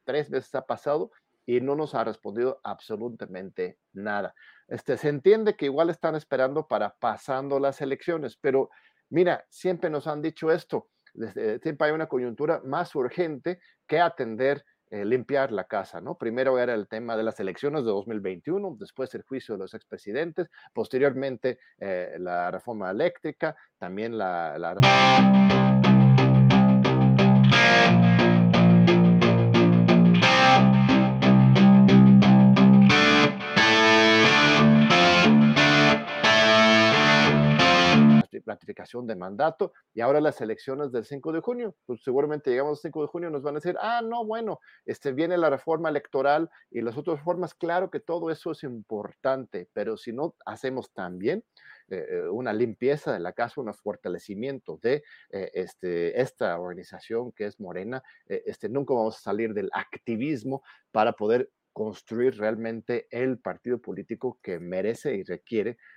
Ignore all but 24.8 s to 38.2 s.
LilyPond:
\new Staff \with { instrumentName = "Distorted electric guitar" } { \clef bass \time 4/4 \key d \minor \tempo 4 = 90 <c g c'>8 <c g>8 <c g>8 <c g>8 <c g>8 <c g>8 <c g>8 <c g>8 | <bes, f bes>8 <bes, f>8 <bes, f>8 <bes, f>8 <bes, f>8 <bes, f>8 <bes, f>8 <bes, f>8 | <c g c'>8 <c g>8 <c g>8 <c g>8 <c g>8 <c g>8 <c g>8 <c g>8 | <d a d'>8 r8 <a e' a'>4 <d a d'>8 <d a>8 <f c' f'>8 <d a>8 |
<d a d'>8 r8 <a e' a'>4 <d a d'>8 <d a>8 <f c' f'>8 <d a>8 | }